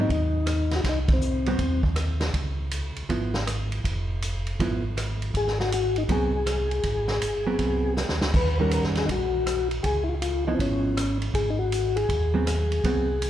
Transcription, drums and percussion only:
0.09 kick soft
0.09 ride soft
0.46 cross-stick medium
0.46 hi-hat pedal soft
0.46 ride medium
0.71 snare soft
0.71 ride soft
0.84 kick soft
0.84 snare soft
0.84 ride medium
1.08 kick medium
1.08 ride medium
1.21 hi-hat pedal medium
1.46 ride soft
1.59 kick soft
1.59 ride medium
1.83 kick medium
1.96 cross-stick medium
1.96 hi-hat pedal medium
1.96 ride medium
2.20 snare soft
2.20 ride soft
2.34 kick soft
2.34 ride medium
2.71 hi-hat pedal medium
2.71 ride medium
2.96 ride soft
3.09 kick soft
3.09 ride soft
3.34 snare medium
3.47 cross-stick medium
3.47 hi-hat pedal medium
3.47 ride medium
3.72 ride soft
3.84 kick soft
3.84 ride medium
4.22 hi-hat pedal medium
4.22 ride medium
4.47 ride soft
4.60 kick soft
4.60 ride medium
4.97 cross-stick medium
4.97 hi-hat pedal soft
4.97 ride medium
5.22 ride soft
5.34 kick soft
5.34 ride medium
5.47 snare soft
5.60 snare soft
5.72 hi-hat pedal soft
5.72 ride medium
5.96 ride soft
6.09 kick soft
6.09 ride medium
6.46 cross-stick medium
6.46 hi-hat pedal soft
6.46 ride medium
6.71 ride soft
6.83 kick soft
6.83 ride medium
7.08 snare soft
7.22 hi-hat pedal medium
7.22 ride medium
7.59 kick soft
7.59 ride medium
7.97 snare soft
7.97 hi-hat pedal medium
8.09 snare medium
8.21 snare medium
8.34 kick medium
8.34 crash medium
8.71 hi-hat pedal medium
8.71 ride medium
8.83 snare soft
8.95 snare soft
8.95 ride soft
9.09 kick soft
9.09 ride medium
9.46 cross-stick medium
9.46 hi-hat pedal medium
9.46 ride medium
9.71 ride soft
9.84 kick soft
9.84 ride medium
10.22 hi-hat pedal medium
10.22 ride medium
10.59 kick soft
10.59 ride medium
10.97 cross-stick medium
10.97 hi-hat pedal medium
10.97 ride medium
11.22 ride soft
11.34 kick soft
11.34 ride medium
11.72 hi-hat pedal medium
11.72 ride medium
11.97 ride soft
12.09 kick soft
12.09 ride medium
12.47 cross-stick medium
12.47 hi-hat pedal medium
12.47 ride medium
12.72 ride soft
12.84 kick soft
12.84 ride medium
13.22 hi-hat pedal medium
13.22 ride medium

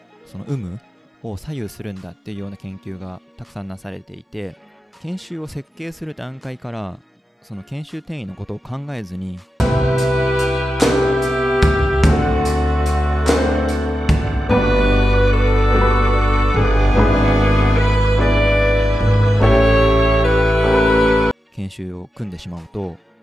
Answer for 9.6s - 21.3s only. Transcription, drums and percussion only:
9.98 closed hi-hat medium
10.39 closed hi-hat soft
10.81 snare loud
10.81 clap medium
10.81 closed hi-hat medium
11.22 closed hi-hat soft
11.62 kick medium
11.62 closed hi-hat soft
12.04 kick medium
12.04 closed hi-hat medium
12.45 closed hi-hat medium
12.86 closed hi-hat soft
13.27 snare loud
13.27 clap medium
13.27 closed hi-hat medium
13.69 closed hi-hat soft
14.09 kick medium
14.09 closed hi-hat soft

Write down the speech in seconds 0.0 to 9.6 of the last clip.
その有無を左右するんだっていうような研究がたくさんなされていて研修を設計する段階からその研修転移のことを考えずに